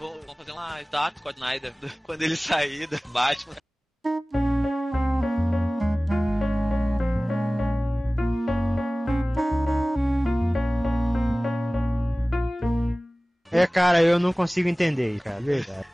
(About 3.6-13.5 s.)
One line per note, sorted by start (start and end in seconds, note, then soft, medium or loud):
4.05 4.19 D#4 medium
4.33 4.61 A#1 medium
4.33 4.93 C#4 medium
4.33 4.58 C#4 medium
4.64 4.88 C#4 medium
4.92 5.20 C#2 medium
4.92 5.23 C4 medium
4.92 5.18 C4 medium
5.21 5.80 A#3 medium
5.21 5.47 C#4 medium
5.37 5.65 F2 medium
5.52 6.00 C#4 medium
5.80 6.23 D#2 medium
5.80 5.94 G#3 medium
6.09 6.95 G#3 medium
6.09 6.35 F4 medium
6.27 6.71 G#1 medium
6.41 6.65 C#4 medium
6.71 7.17 A#1 medium
6.71 6.95 C#4 medium
6.99 7.30 F3 medium
6.99 7.24 C4 medium
7.15 7.55 A#2 medium
7.29 7.88 G#3 medium
7.29 7.54 C#4 medium
7.59 8.00 A#1 medium
7.59 8.07 C#4 medium
8.04 8.31 A#1 medium
8.18 9.04 A#3 medium
8.18 8.42 F4 medium
8.48 8.75 F#1 medium
8.48 8.72 C#4 medium
8.77 9.01 C#4 medium
9.07 9.34 A#1 medium
9.07 9.31 C4 medium
9.07 9.22 C#4 medium
9.37 9.61 C#4 medium
9.37 9.64 D#4 medium
9.51 9.78 C#2 medium
9.66 10.14 C#4 medium
9.66 9.98 D#4 medium
9.96 10.36 C2 medium
9.96 10.27 C#4 medium
10.25 10.54 A#3 medium
10.25 10.50 F4 medium
10.40 10.54 F2 medium
10.54 10.82 A#1 medium
10.54 12.28 A#3 medium
10.54 10.79 C#4 medium
10.84 11.30 A#1 medium
10.84 11.08 C#4 medium
11.15 11.38 C4 medium
11.29 11.69 A#2 medium
11.44 11.68 C#4 medium
11.73 12.14 A#1 medium
11.73 12.22 C#4 medium
12.17 12.44 A#1 medium
12.32 12.56 F4 medium
12.62 12.89 A#1 medium
12.62 12.89 A#3 medium